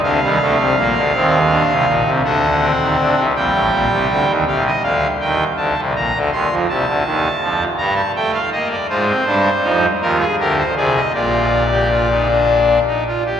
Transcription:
<<
  \new Staff \with { instrumentName = "Pipe organ" } { \time 6/8 \key c \minor \tempo 4. = 54 << { f''2. | fis''4. g''4. | f''16 ees''16 f''8 g''8 a''8 bes''8 c'''8 | a''4. bes''16 a''16 g''16 f''16 ees''16 d''16 |
\key f \dorian c''4. bes'16 aes'16 bes'16 c''16 d''16 ees''16 | d''2~ d''8 r8 | } \\ { d'16 g16 a8 bes8 c'8 d'8 ees'8 | d'8 c'4 g4. | r2. | r2. |
f'16 c'16 d'8 ees'8 f'8 g'8 aes'8 | f'8. g'16 f'16 ees'16 d'8. ees'16 f'16 g'16 | } >> }
  \new Staff \with { instrumentName = "Pipe organ" } { \clef bass \time 6/8 \key c \minor <d, d>16 <ees, ees>16 <d, d>16 <c, c>16 <bes,, bes,>16 <d, d>16 <ees, ees>8. <c, c>16 <bes,, bes,>16 <c, c>16 | <d, d>8. <ees, ees>16 <d, d>16 <c, c>16 <bes,, bes,>16 <a,, a,>16 <bes,, bes,>16 <c, c>16 <d, d>16 <ees, ees>16 | <c, c>8 <d, d>8 <ees, ees>8 <d, d>16 <c, c>16 <bes,, bes,>16 <d, d>16 <ees, ees>16 <f, f>16 | <c, c>16 <d, d>16 <ees, ees>8 <f, f>8 <g, g>8 a8 bes8 |
\key f \dorian <aes, aes>8 <g, g>8 <f, f>8 <ees, ees>8 <d, d>8 <c, c>8 | <bes,, bes,>2~ <bes,, bes,>8 r8 | }
>>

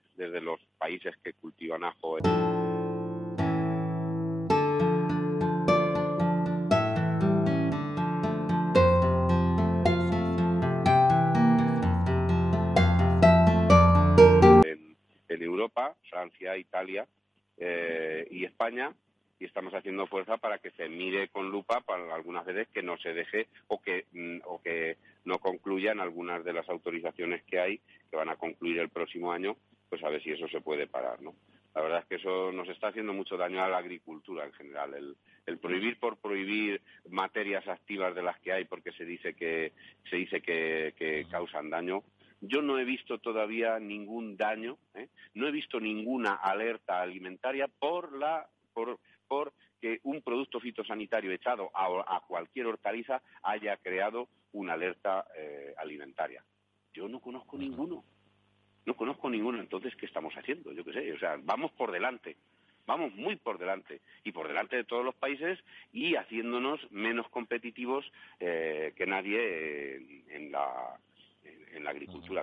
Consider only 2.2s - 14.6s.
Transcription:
\new Staff \with { instrumentName = "Nylon-string guitar" } { \clef bass \time 2/4 \key d \minor \tempo 4 = 59 << { a'4. r8 | a'4 d''4 | e''2 | c''4 f''4 |
g''2 | \key f \major f''8 e''8 d''8 bes'16 g'16 | } \\ { <a, f d'>4 <a, e cis'>4 | d16 f16 d'16 f16 f'16 d'16 f16 d'16 | a,16 e16 g16 cis'16 d16 f16 a16 f16 | f,16 c16 f16 a16 f'16 a16 f16 c16 |
c16 e16 bes16 e16 f,16 c16 f16 a16 | f,16 c16 f16 a16 f,16 d16 f16 bes16 | } >> }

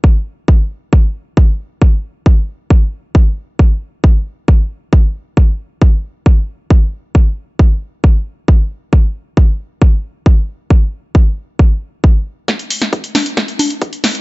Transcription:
\new DrumStaff \with { instrumentName = "Drums" } \drummode { \time 4/4 \tempo 4 = 135 bd4 bd4 bd4 bd4 | bd4 bd4 bd4 bd4 | bd4 bd4 bd4 bd4 | bd4 bd4 bd4 bd4 |
bd4 bd4 bd4 bd4 | bd4 bd4 bd4 bd4 | bd4 bd4 bd4 bd4 | <hh bd sn>16 hh16 hho16 <hh sn>16 <hh bd>16 hh16 <cgho hho sn>16 hh16 <hh bd sn>16 hh16 <cgho hho>16 hh16 <hh bd>16 hh16 <hho sn>16 hh16 | }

